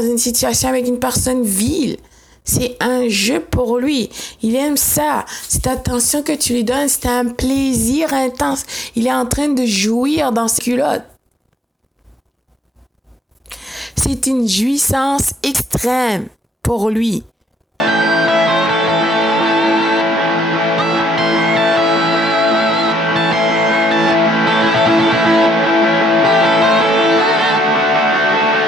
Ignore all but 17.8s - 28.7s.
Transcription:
X:1
M:4/4
L:1/8
Q:1/4=154
K:A
V:1 name="Lead electric guitar"
=g2 e =c A A3- | A3 z4 e | z =c'2 a e4- | e2 z a =c'3 a |
z2 (3A E A (3E A E E z | z3 =G A =c A2- | A2 z6 |]
V:2 name="Overdriven electric guitar"
[A,,E,A,CE] [A,CE] [E,A,CE] [A,CE] [A,,E,A,CE] [A,CE] [E,A,CE]2 | [A,,E,A,CE] [A,CE] [E,A,CE] [A,CE] [A,,E,A,CE] [A,CE] [E,A,CE]2 | [A,,E,A,CE] [A,CE] [E,A,CE] [A,CE] [A,,E,A,CE] [A,CE] [E,A,CE]2 | [A,,E,A,CE] [A,CE] [E,A,CE] [A,CE] [A,,E,A,CE] [A,CE] [E,A,CE]2 |
[A,,E,A,CE] [A,,E,A,CE] [A,,E,A,CE] [A,,E,A,CE] [A,,E,A,CE] [A,,E,A,CE] [A,,E,A,CE] [A,,E,A,CE] | [A,,E,A,CE] [A,,E,A,CE] [A,,E,A,CE] [A,,E,A,CE] [A,,E,A,CE] [A,,E,A,CE] [A,,E,A,CE] [A,,E,A,CE] | [D,A,DF] [D,A,DF] [D,A,DF] [D,A,DF] [D,A,DF] [D,A,DF] [D,A,DF] [D,A,DF] |]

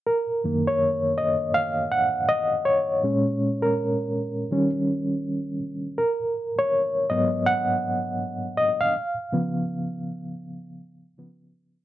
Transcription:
X:1
M:4/4
L:1/16
Q:"Swing 16ths" 1/4=81
K:F#
V:1 name="Reed electric piano"
A3 c3 d2 e2 f2 d2 c2- | c3 A6 z6 z | A3 c3 d2 f4 z2 d e- | e12 z4 |]
V:2 name="Reed electric piano" clef=bass
z2 [F,,D,A,]12- [F,,D,A,]2 | [A,,G,C]8 [D,=G,C]6 z2 | z6 [G,,F,B,]2 z8 | z2 [C,E,B,]2 z8 [C,E,B,]2 z2 |]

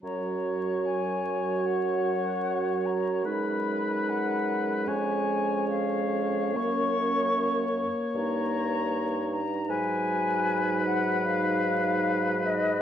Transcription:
X:1
M:4/4
L:1/8
Q:1/4=75
K:F#
V:1 name="Flute"
a2 g2 f3 a | b2 f2 g2 e2 | c'3 z a3 a | g3 f e3 d |]
V:2 name="Oboe"
c8 | B4 c4- | c6- c z | B8 |]
V:3 name="Clarinet"
F8 | D4 C4- | C3 z D4- | D8 |]
V:4 name="French horn" clef=bass
F,8 | G,8 | A,6- A, z | F,8 |]
V:5 name="Bassoon" clef=bass
F,,8- | F,,4 E,,4 | F,,3 z =G,,4 | G,,8 |]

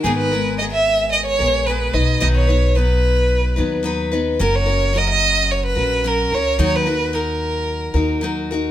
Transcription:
X:1
M:4/4
L:1/16
Q:1/4=110
K:G#m
V:1 name="Violin"
G B3 d e3 d c3 B2 d2 | d c3 B8 z4 | A c3 d d3 c B3 A2 c2 | c B3 A8 z4 |]
V:2 name="Steel-string acoustic guitar"
[G,,D,G,B,GA]2 [G,B,GA]2 [G,B,GA]6 [G,B,GA]2 [G,B,GA]2 [F,B,DB]2 | [B,,D,F,B,DB]2 [F,B,DB]2 [F,B,DB]6 [F,B,DB]2 [F,B,DB]2 [F,B,DB]2 | [F,CFA]2 [CFA]2 [F,CFA]6 [CFA]2 [F,CFA]2 [CFA]2 | [D,F,DFA]2 [DFA]2 [F,DFA]6 [DFA]2 [F,DFA]2 [DFA]2 |]
V:3 name="Upright bass" clef=bass
G,,,8- G,,,2 A,,,4 B,,,2 | B,,,8- B,,,2 D,,6 | F,,,8- F,,,2 A,,,4 C,,2 | D,,8- D,,2 D,,6 |]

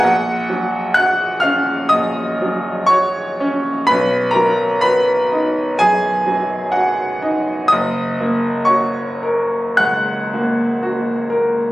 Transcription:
X:1
M:4/4
L:1/8
Q:1/4=62
K:F#
V:1 name="Upright piano"
[Ff]2 [ff'] [ee'] [dd']2 [cc']2 | [Bb] [Aa] [Bb]2 [Gg]2 [Ff] z | [dd']2 [cc']2 [ff']4 |]
V:2 name="Upright piano"
A,,, F, F C A,,, F, F C | B,,, F, F D F,, F,2 D | F,,, A, F A C,, A, F A |]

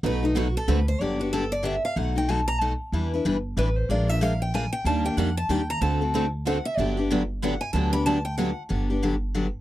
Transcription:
X:1
M:3/4
L:1/16
Q:"Swing" 1/4=187
K:Bphr
V:1 name="Steel-string acoustic guitar"
B2 ^D2 F2 A2 B2 c2 | [K:G] d2 F2 A2 d2 e2 =f2 | f2 g2 a2 _b2 a2 z2 | z8 B2 c2 |
d2 e2 =f2 g2 _a2 g2 | a2 g2 f2 a2 g2 _b2 | a6 z2 f2 e2 | d2 z6 f2 _a2 |
a2 b2 a2 g2 f3 z | z12 |]
V:2 name="Steel-string acoustic guitar"
[B,,F,A,^DF]2 [A,DF]2 [B,,F,A,DF]2 z2 [=D,A,CFA]2 z2 | [K:G] [D,F,B,DG]2 [B,DG]2 [D,F,B,DG]2 z2 [D,F,B,DG]2 z2 | [B,,F,A,^DF]2 [A,DF]2 [B,,F,A,DF]2 z2 [B,,F,A,DF]2 z2 | [E,G,DEB]2 [DEB]2 [E,G,DEB]2 z2 [E,G,DEB]2 z2 |
[=F,_A,D=F_B]2 [DFB]2 [F,A,DFB]2 z2 [F,A,DFB]2 z2 | [_E,G,_B,DG]2 [B,DG]2 [E,G,B,DG]2 z2 [E,G,B,DG]2 z2 | [D,A,CFA]2 [CFA]2 [D,A,CFA]2 z2 [D,A,CFA]2 z2 | [D,F,B,DG]2 [B,DG]2 [D,F,B,DG]2 z2 [D,F,B,DG]2 z2 |
[D,F,B,DG]2 [B,DG]2 [D,F,B,DG]2 z2 [D,F,B,DG]2 z2 | [D,F,B,DG]2 [B,DG]2 [D,F,B,DG]2 z2 [D,F,B,DG]2 z2 |]
V:3 name="Steel-string acoustic guitar"
[B,,F,A,^DFB]2 z2 [B,,F,A,DFB]2 z2 [=D,A,CFA]2 z2 | [K:G] z12 | z12 | z12 |
z12 | [_E,G,_B,DG]2 z2 [E,G,B,DG]2 z2 [E,G,B,DG]2 z2 | [D,A,CFA]2 z2 [D,A,CFA]2 z2 [D,A,CFA]2 z2 | [D,F,B,DG]2 z2 [D,F,B,DG]2 z2 [D,F,B,DG]2 z2 |
[D,F,B,DG]2 z2 [D,F,B,DG]2 z2 [D,F,B,DG]2 z2 | z12 |]
V:4 name="Upright bass" clef=bass
B,,,8 D,,4 | [K:G] G,,,12 | B,,,12 | E,,4 G,,,4 A,,,4 |
_B,,,12 | _E,,4 =F,,4 E,,4 | D,,12 | G,,,12 |
D,,12 | G,,,12 |]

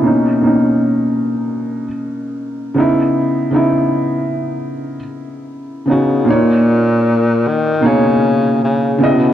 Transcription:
X:1
M:4/4
L:1/8
Q:"Swing 16ths" 1/4=77
K:B
V:1 name="Felt piano"
[B,,A,CD] [B,,A,CD]4 z2 [C,B,DE]- | [C,B,DE] [C,B,DE]4 z2 [C,B,DF] | [A,,A,Dc]4 [B,,A,Dc]3 [C,B,Ed] |]
V:2 name="Tenor saxophone" clef=bass
z8 | z6 z C, | A,,3 D, C,2 C, B,, |]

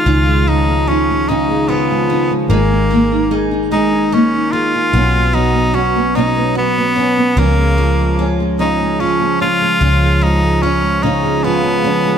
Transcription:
X:1
M:6/8
L:1/16
Q:3/8=49
K:C#mix
V:1 name="Tenor saxophone"
E2 D2 C2 D2 B,4 | A,4 z2 D2 C2 E2- | E2 D2 C2 D2 B,4 | A,4 z2 D2 C2 E2- |
E2 D2 C2 D2 B,4 |]
V:2 name="Steel-string acoustic guitar"
[D,E]2 G,2 E2 C2 E2 C2 | [D,D]2 D,2 D2 A,2 D2 A,2 | B,2 B,2 F2 C2 F2 C2 | [E,E]2 G,2 E2 C2 E2 C2 |
[E,E]2 G,2 E2 C2 E2 C2 |]
V:3 name="Nylon-string guitar" clef=bass
[C,D] G, E, G, D G, [C,D] G, E, G, D G, | [G,G] D A, D G D [G,G] D A, D G D | [B,,C] B, F, B, C B, [B,,C] B, F, B, C B, | [C,C] G, E, G, C G, [C,C] G, E, G, C G, |
[C,C] G, E, G, C G, [C,C] G, E, G, C G, |]
V:4 name="Fingered electric bass" clef=bass
C,,12 | G,,,12 | B,,,12 | C,,12 |
C,,12 |]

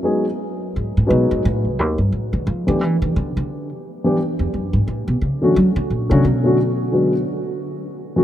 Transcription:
X:1
M:4/4
L:1/8
Q:"Swing" 1/4=175
K:Bdor
V:1 name="Grand piano"
[F,G,B,^DG] z4 z [F,G,B,DB]2 | z6 z [E,A,B,D=G] | z6 z [E,=G,B,D=G] | z6 z [D,F,A,CF] |
z3 [D,F,A,CF] z [D,F,A,CF] z2 | [D,F,G,B,F] z6 [E,F,A,CF] |]
V:2 name="Upright bass" clef=bass
z4 G,, A,, B,, G,, | A,, =C,, _E,, =G,, A,, D, =F, _E, | E, ^D, =D, D,2 z3 | z E,, F,, G,, A,, B,, C, E, |
F, D, ^A,, C, B,,4- | B,,2 z6 |]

